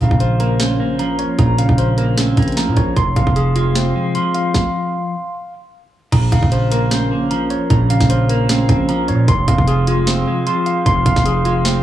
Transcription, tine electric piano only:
0.00 1.19 F5 medium
0.00 0.98 A#5 loud
0.20 1.39 C5 loud
0.40 1.58 A#4 medium
0.60 1.78 C#4 loud
0.80 1.98 A#3 medium
0.99 1.38 A#5 medium
1.19 2.37 C#5 medium
1.39 2.56 A#5 loud
1.58 2.77 F5 medium
1.78 2.97 C5 loud
1.98 2.97 A#4 medium
2.18 2.97 C#4 medium
2.37 2.97 C4 medium
2.57 2.97 A#5 loud
2.77 2.97 C#5 medium
2.96 4.14 C6 loud
3.16 4.33 F5 medium
3.36 4.54 G#4 medium
3.56 4.74 F4 medium
3.75 4.94 C4 medium
3.95 5.14 F3 medium
4.15 5.33 C6 medium
4.35 5.53 F5 medium
6.12 7.30 A#5 loud
6.32 7.51 F5 medium
6.52 7.70 C5 loud
6.72 7.90 A#4 medium
6.91 8.10 C#4 loud
7.11 8.29 A#3 medium
7.31 7.69 A#5 medium
7.50 8.69 C#5 medium
7.70 8.88 A#5 loud
7.90 9.08 F5 medium
8.10 9.28 C5 loud
8.29 9.28 A#4 medium
8.49 9.28 C#4 medium
8.69 9.28 C4 medium
8.89 9.28 A#5 loud
9.09 9.28 C#5 medium
9.28 10.45 C6 loud
9.48 10.65 F5 medium
9.68 10.86 G#4 loud
9.87 11.06 F4 medium
10.07 11.25 C4 medium
10.27 11.45 F3 medium
10.47 10.85 C6 loud
10.66 11.05 F5 medium
10.86 11.83 C6 loud
11.06 11.83 F5 loud
11.25 11.83 G#4 loud
11.45 11.83 F4 medium
11.65 11.83 C4 loud

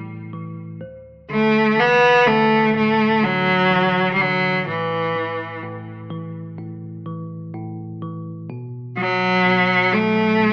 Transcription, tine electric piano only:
0.00 0.84 A2 soft
0.00 0.33 E3 soft
0.33 0.80 E3 soft
0.81 4.62 D2 soft
1.30 2.25 D3 soft
1.78 3.66 E3 soft
2.26 3.21 D3 soft
2.75 4.63 A2 soft
3.22 4.18 D3 soft
3.71 4.64 E3 soft
4.19 4.66 D3 soft
4.68 5.62 A2 medium
5.16 6.09 E3 soft
5.63 6.57 A2 soft
6.10 7.05 E3 medium
6.58 7.53 A2 soft
7.06 8.01 E3 soft
7.54 8.47 A2 soft
8.02 8.48 E3 soft
8.50 9.44 B2 medium
8.97 9.91 F#3 soft
9.45 10.39 B2 soft
9.92 10.53 F#3 soft
10.40 10.53 B2 soft

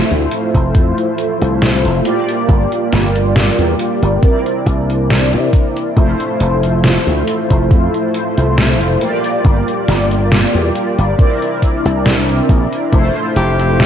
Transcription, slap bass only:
0.11 0.26 D2 loud
0.54 0.76 F1 medium
0.75 0.91 F2 medium
1.41 1.86 C2 medium
1.85 2.00 F1 medium
2.49 2.65 G1 medium
2.92 3.48 G1 medium
3.59 3.73 E2 loud
4.02 4.17 G1 medium
4.66 5.35 C2 medium
5.33 5.48 C3 medium
5.97 6.13 F1 medium
6.40 6.96 F1 medium
7.07 7.21 D2 loud
7.50 7.72 F1 medium
7.71 7.87 F2 medium
8.37 8.81 C2 medium
8.81 8.95 F1 medium
9.45 9.61 G1 medium
9.88 10.44 G1 medium
10.55 10.69 E2 loud
10.98 11.13 G1 medium
11.85 12.40 C2 medium
12.49 12.66 A#1 medium
12.93 13.09 F1 medium
13.36 13.85 F1 medium

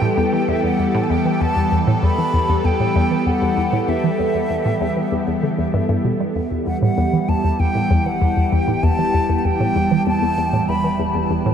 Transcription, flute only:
0.00 0.50 G5 loud
0.49 0.63 E5 medium
0.64 1.05 F#5 medium
1.03 1.12 A5 medium
1.11 1.43 G5 medium
1.41 1.76 A5 medium
2.03 2.66 B5 medium
2.65 3.28 G5 medium
3.27 3.90 F#5 medium
3.89 5.74 E5 medium
6.67 6.81 F#5 medium
6.82 7.30 F#5 medium
7.29 7.61 A5 medium
7.60 8.08 G5 medium
8.06 8.54 F#5 medium
8.53 8.85 G5 medium
8.84 9.38 A5 loud
9.38 9.47 A5 medium
9.45 10.06 G5 medium
10.07 10.70 A5 loud
10.69 11.15 B5 loud

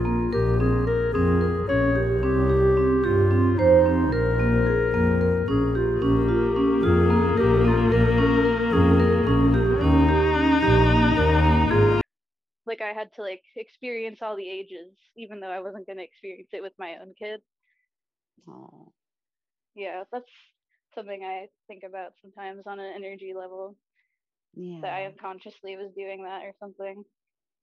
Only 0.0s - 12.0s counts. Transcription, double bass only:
0.00 0.24 A#1 medium
0.32 1.01 A#1 medium
1.14 1.60 F2 medium
1.68 2.24 A#1 medium
2.23 2.91 C2 medium
3.04 3.50 G2 medium
3.58 4.14 F2 medium
4.13 4.81 A#1 medium
4.93 5.39 F2 medium
5.48 5.94 A#1 medium
6.02 6.25 A#1 medium
6.83 7.29 F2 medium
7.37 7.83 A#1 medium
7.91 8.14 A#1 medium
8.72 9.18 F2 medium
9.26 9.72 A#1 medium
9.80 10.04 D#2 medium
10.62 11.08 A#1 medium
11.16 11.62 D#2 medium
11.70 11.93 G#1 medium

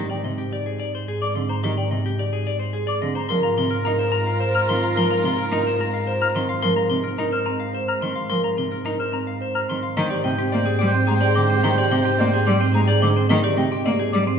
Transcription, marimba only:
0.00 0.15 G4 medium
0.25 0.42 C4 medium
0.53 0.70 G4 medium
1.08 1.26 G#4 medium
1.36 1.53 C4 medium
1.63 1.81 G4 medium
1.91 2.09 C4 medium
2.19 2.37 G4 medium
2.74 2.92 G#4 medium
3.02 3.20 C4 medium
3.30 3.48 A#4 medium
3.58 3.76 C4 medium
3.85 4.03 A#4 medium
4.40 4.59 C5 medium
4.68 4.87 C4 medium
4.96 5.14 A#4 medium
5.24 5.42 C4 medium
5.52 5.70 A#4 medium
6.07 6.26 C5 medium
6.35 6.53 C4 medium
6.63 6.81 A#4 loud
6.91 7.09 C4 medium
7.18 7.37 A#4 medium
7.46 7.64 C4 medium
7.74 7.92 C5 medium
8.01 8.20 C4 medium
8.30 8.48 A#4 medium
8.57 8.75 C4 medium
8.85 9.03 A#4 medium
9.13 9.31 C4 medium
9.41 9.59 C5 medium
9.69 9.87 C4 medium
10.11 10.29 G4 loud
10.38 10.56 C4 medium
10.67 10.84 G4 medium
10.95 11.12 C4 loud
11.22 11.40 G#4 medium
11.50 11.68 C4 medium
11.78 11.95 G4 loud
12.05 12.23 C4 medium
12.34 12.51 G4 medium
12.61 12.79 C4 loud
12.88 13.06 G#4 loud
13.16 13.34 C4 medium
13.44 13.62 G4 loud
13.71 13.90 C4 medium
13.99 14.17 G4 medium
14.27 14.38 C4 loud

